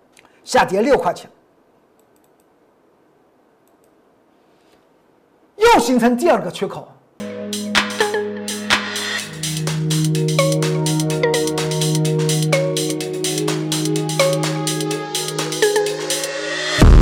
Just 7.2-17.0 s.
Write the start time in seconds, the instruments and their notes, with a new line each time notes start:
Already playing: analog synth pad G#3 G#4 B4 D#5
7.53 open hi-hat
7.76 clap
7.90 open hi-hat
8.00 synth pluck G#4, clap, open hi-hat
8.14 synth pluck G#4
8.24 reverse cymbal
8.48 open hi-hat
8.71 clap
8.96 open hi-hat
9.20 analog synth pad D#3 D#4 F#4 A#4, closed hi-hat, riser
9.33 closed hi-hat
9.43 open hi-hat
9.57 closed hi-hat
9.67 snare, closed hi-hat
9.90 snare, closed hi-hat, open hi-hat
10.05 closed hi-hat
10.15 closed hi-hat
10.28 open hi-hat
10.39 synth pluck C#5, closed hi-hat, open hi-hat
10.52 closed hi-hat
10.62 snare, closed hi-hat
10.86 closed hi-hat, open hi-hat
11.00 closed hi-hat
11.10 closed hi-hat
11.23 synth pluck A#4
11.34 synth pluck A#4, closed hi-hat, open hi-hat
11.47 closed hi-hat
11.58 snare, closed hi-hat
11.71 open hi-hat
11.81 closed hi-hat, open hi-hat
11.95 closed hi-hat
12.05 closed hi-hat
12.19 snare
12.29 closed hi-hat, open hi-hat
12.42 closed hi-hat
12.52 synth pluck C#5, snare, closed hi-hat
12.77 closed hi-hat, open hi-hat
12.90 closed hi-hat
13.00 analog synth pad G#4, closed hi-hat
13.13 closed hi-hat
13.24 open hi-hat
13.38 closed hi-hat
13.48 snare, closed hi-hat
13.72 snare, closed hi-hat, open hi-hat
13.85 closed hi-hat
13.96 closed hi-hat
14.09 open hi-hat
14.19 synth pluck C#5, snare, closed hi-hat, open hi-hat
14.33 closed hi-hat
14.43 snare, closed hi-hat
14.67 closed hi-hat, open hi-hat
14.81 closed hi-hat
14.91 closed hi-hat
15.15 closed hi-hat, open hi-hat
15.28 closed hi-hat
15.39 snare, closed hi-hat
15.52 open hi-hat
15.62 synth pluck G#4, closed hi-hat, open hi-hat
15.76 synth pluck G#4, closed hi-hat
15.86 closed hi-hat, reverse cymbal
15.99 snare
16.10 closed hi-hat, open hi-hat
16.24 closed hi-hat
16.82 detuned saw bass D#1, kick, closed hi-hat, crash
16.94 closed hi-hat